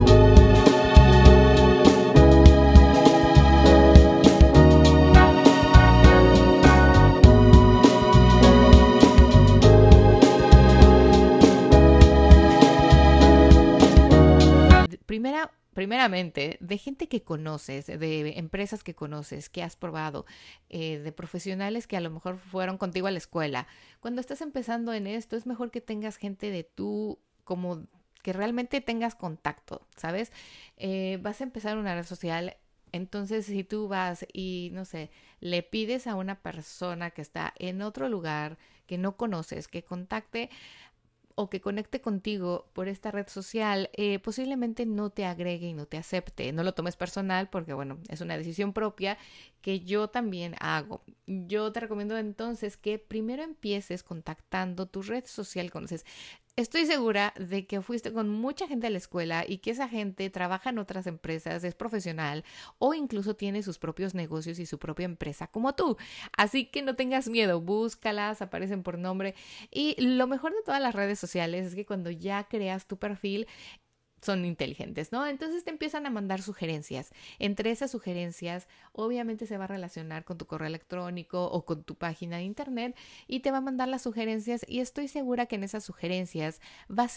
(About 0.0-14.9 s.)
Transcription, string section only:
0, 0, Header, 1, 2, 480
1, 0, Start_track
1, 0, Key_signature, 5, "minor"
1, 0, Tempo, 597015
1, 60, Time_signature, 4, 2, 24, 8
1, 11947, End_track
2, 0, Start_track
2, 0, Title_t, "String section"
2, 0, Program_c, 0, 48
2, 59, Note_on_c, 0, 66, 90
2, 59, Note_on_c, 0, 75, 90
2, 59, Note_on_c, 0, 81, 97
2, 1708, Note_off_c, 0, 66, 0
2, 1708, Note_off_c, 0, 75, 0
2, 1708, Note_off_c, 0, 81, 0
2, 1728, Note_on_c, 0, 75, 91
2, 1733, Note_on_c, 0, 64, 91
2, 1734, Note_on_c, 0, 80, 99
2, 3623, Note_off_c, 0, 75, 0
2, 3625, Note_off_c, 0, 64, 0
2, 3625, Note_off_c, 0, 80, 0
2, 3656, Note_on_c, 0, 66, 90
2, 3657, Note_on_c, 0, 75, 87
2, 3660, Note_on_c, 0, 82, 98
2, 5787, Note_off_c, 0, 66, 0
2, 5787, Note_off_c, 0, 75, 0
2, 5788, Note_off_c, 0, 82, 0
2, 5816, Note_on_c, 0, 66, 89
2, 5819, Note_on_c, 0, 75, 88
2, 5822, Note_on_c, 0, 83, 97
2, 7707, Note_off_c, 0, 66, 0
2, 7708, Note_off_c, 0, 75, 0
2, 7710, Note_off_c, 0, 83, 0
2, 7744, Note_on_c, 0, 63, 92
2, 7744, Note_on_c, 0, 72, 87
2, 7748, Note_on_c, 0, 80, 99
2, 9391, Note_off_c, 0, 63, 0
2, 9391, Note_off_c, 0, 72, 0
2, 9393, Note_off_c, 0, 80, 0
2, 9429, Note_on_c, 0, 80, 94
2, 9430, Note_on_c, 0, 64, 93
2, 9430, Note_on_c, 0, 75, 91
2, 11314, Note_off_c, 0, 80, 0
2, 11315, Note_off_c, 0, 64, 0
2, 11315, Note_off_c, 0, 75, 0
2, 11341, Note_on_c, 0, 63, 89
2, 11343, Note_on_c, 0, 73, 84
2, 11344, Note_on_c, 0, 78, 97
2, 11947, Note_off_c, 0, 63, 0
2, 11947, Note_off_c, 0, 73, 0
2, 11947, Note_off_c, 0, 78, 0
2, 11947, End_track
0, 0, End_of_file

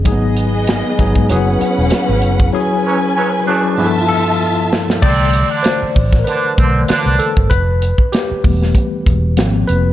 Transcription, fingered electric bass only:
0, 0, Header, 1, 3, 480
1, 0, Start_track
1, 0, Tempo, 620476
1, 44, Time_signature, 4, 2, 24, 8
1, 7676, End_track
2, 0, Start_track
2, 0, Title_t, "Fingered electric bass"
2, 0, Program_c, 0, 33
2, 50, Note_on_c, 0, 32, 102
2, 627, Note_off_c, 0, 32, 0
2, 771, Note_on_c, 0, 32, 98
2, 877, Note_off_c, 0, 32, 0
2, 895, Note_on_c, 0, 44, 85
2, 1010, Note_on_c, 0, 30, 106
2, 1021, Note_off_c, 0, 44, 0
2, 1209, Note_off_c, 0, 30, 0
2, 1380, Note_on_c, 0, 28, 86
2, 1471, Note_off_c, 0, 28, 0
2, 1616, Note_on_c, 0, 32, 85
2, 1730, Note_off_c, 0, 32, 0
2, 1730, Note_on_c, 0, 30, 95
2, 1930, Note_off_c, 0, 30, 0
2, 3891, Note_on_c, 0, 36, 100
2, 4200, Note_off_c, 0, 36, 0
2, 4617, Note_on_c, 0, 33, 93
2, 4814, Note_off_c, 0, 33, 0
2, 5094, Note_on_c, 0, 35, 89
2, 5293, Note_off_c, 0, 35, 0
2, 5461, Note_on_c, 0, 36, 83
2, 5552, Note_off_c, 0, 36, 0
2, 5704, Note_on_c, 0, 31, 93
2, 5794, Note_off_c, 0, 31, 0
2, 5810, Note_on_c, 0, 29, 100
2, 6119, Note_off_c, 0, 29, 0
2, 6535, Note_on_c, 0, 28, 91
2, 6733, Note_off_c, 0, 28, 0
2, 7015, Note_on_c, 0, 28, 97
2, 7257, Note_off_c, 0, 28, 0
2, 7257, Note_on_c, 0, 32, 105
2, 7454, Note_off_c, 0, 32, 0
2, 7500, Note_on_c, 0, 29, 91
2, 7676, Note_off_c, 0, 29, 0
2, 7676, End_track
3, 0, Start_track
3, 0, Title_t, "Muted fingered electric bass strokes"
3, 1249, Note_on_c, 9, 29, 46
3, 1326, Note_off_c, 9, 29, 0
3, 4507, Note_on_c, 9, 29, 46
3, 4585, Note_off_c, 9, 29, 0
3, 5336, Note_on_c, 9, 29, 49
3, 5414, Note_off_c, 9, 29, 0
3, 6432, Note_on_c, 9, 29, 47
3, 6509, Note_off_c, 9, 29, 0
3, 7676, End_track
0, 0, End_of_file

